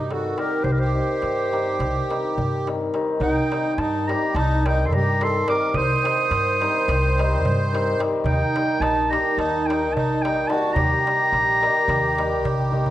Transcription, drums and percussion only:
0.11 darbuka tek medium
0.38 darbuka tek medium
0.64 darbuka dum medium
0.80 darbuka tek soft
1.08 darbuka tek soft
1.22 darbuka tek medium
1.38 darbuka tek soft
1.53 darbuka tek medium
1.67 darbuka tek soft
1.80 darbuka tek medium
1.80 darbuka dum medium
1.95 darbuka tek soft
2.11 darbuka tek medium
2.25 darbuka tek soft
2.38 darbuka dum medium
2.53 darbuka tek soft
2.67 darbuka tek medium
2.81 darbuka tek soft
2.94 darbuka tek medium
3.08 darbuka tek soft
3.21 darbuka dum medium
3.52 darbuka tek medium
3.65 darbuka tek soft
3.78 darbuka tek medium
3.94 darbuka tek soft
4.09 darbuka tek medium
4.23 darbuka tek soft
4.36 darbuka tek medium
4.51 darbuka tek soft
4.66 darbuka tek medium
4.79 darbuka tek soft
4.93 darbuka dum medium
5.21 darbuka tek medium
5.35 darbuka tek soft
5.48 darbuka tek medium
5.61 darbuka tek soft
5.74 darbuka dum loud
6.05 darbuka tek medium
6.19 darbuka tek soft
6.31 darbuka tek medium
6.47 darbuka tek soft
6.62 darbuka tek medium
6.75 darbuka tek soft
6.89 darbuka tek medium
7.04 darbuka tek soft
7.19 darbuka tek medium
7.45 darbuka dum medium
7.75 darbuka tek medium
7.88 darbuka tek soft
8.00 darbuka tek medium
8.14 darbuka tek soft
8.26 darbuka dum loud
8.56 darbuka tek medium
8.70 darbuka tek soft
8.82 darbuka tek medium
8.97 darbuka tek soft
9.13 darbuka tek medium
9.26 darbuka tek soft
9.39 darbuka tek medium
9.55 darbuka tek soft
9.70 darbuka tek medium
9.83 darbuka tek soft
9.97 darbuka dum medium
10.25 darbuka tek medium
10.38 darbuka tek soft
10.50 darbuka tek medium
10.64 darbuka tek soft
10.76 darbuka dum loud
10.91 darbuka tek soft
11.07 darbuka tek medium
11.20 darbuka tek soft
11.33 darbuka tek medium
11.63 darbuka tek medium
11.76 darbuka tek soft
11.89 darbuka tek medium
11.89 darbuka dum medium
12.04 darbuka tek soft
12.18 darbuka tek medium
12.32 darbuka tek soft
12.45 darbuka dum loud
12.60 darbuka dum medium
12.73 darbuka dum medium
12.86 darbuka dum medium

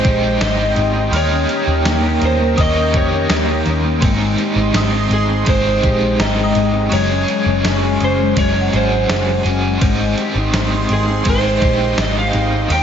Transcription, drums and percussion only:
0.05 kick medium
0.05 ride soft
0.41 snare loud
0.41 ride medium
0.41 tambourine medium
0.76 ride soft
1.13 ride medium
1.49 ride soft
1.85 snare medium
1.85 ride medium
1.85 tambourine medium
2.22 ride soft
2.58 kick medium
2.58 ride medium
2.94 kick loud
2.94 ride soft
3.30 snare loud
3.30 ride soft
3.30 tambourine medium
3.66 ride soft
4.02 kick loud
4.02 ride medium
4.38 ride soft
4.74 snare loud
4.74 ride medium
4.74 tambourine medium
5.11 ride soft
5.46 kick medium
5.46 ride medium
5.83 kick medium
5.83 ride soft
6.20 snare loud
6.20 ride medium
6.20 tambourine medium
6.55 ride soft
6.92 ride medium
7.28 ride soft
7.65 snare loud
7.65 ride medium
7.65 tambourine medium
8.00 ride soft
8.37 kick medium
8.37 ride medium
8.73 ride soft
9.09 snare loud
9.09 ride medium
9.09 tambourine medium
9.46 ride soft
9.81 kick loud
9.81 ride medium
10.18 ride soft
10.54 snare loud
10.54 ride medium
10.54 tambourine medium
10.89 ride soft
11.25 kick medium
11.25 ride medium
11.62 kick medium
11.62 ride soft
11.98 snare loud
11.98 ride medium
11.98 tambourine medium
12.33 ride soft
12.70 ride medium

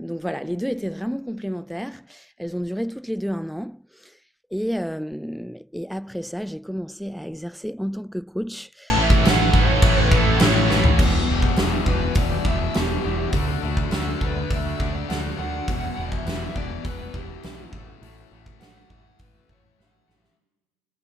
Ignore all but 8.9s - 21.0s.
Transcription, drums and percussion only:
9.10 kick medium
9.25 snare loud
9.25 crash medium
9.54 kick medium
9.82 kick loud
9.82 crash medium
10.12 kick medium
10.40 snare loud
10.40 crash medium
10.71 snare medium
10.84 floor tom loud
10.99 kick loud
10.99 crash medium
11.42 kick medium
11.56 snare loud
11.56 open hi-hat soft
11.86 kick medium
12.15 kick loud
12.15 open hi-hat soft
12.45 kick medium
12.74 snare medium
12.74 open hi-hat soft
13.32 kick medium
13.32 open hi-hat medium
13.77 kick medium
13.91 snare loud
13.91 open hi-hat soft
14.21 kick medium
14.51 kick medium
14.51 open hi-hat soft
14.80 kick medium
15.10 snare medium
15.10 open hi-hat soft
15.68 kick loud
15.68 open hi-hat soft
16.12 kick medium
16.27 snare medium
16.27 open hi-hat soft
16.56 kick medium
16.85 kick medium
16.85 open hi-hat soft
17.14 kick medium
17.43 snare loud
17.43 open hi-hat soft
17.73 kick medium
18.03 open hi-hat soft
18.46 kick medium
18.61 snare medium
18.61 open hi-hat soft
18.90 kick medium
19.19 kick medium
19.19 open hi-hat soft
19.49 kick medium
19.80 snare medium
20.10 snare medium
20.24 snare medium

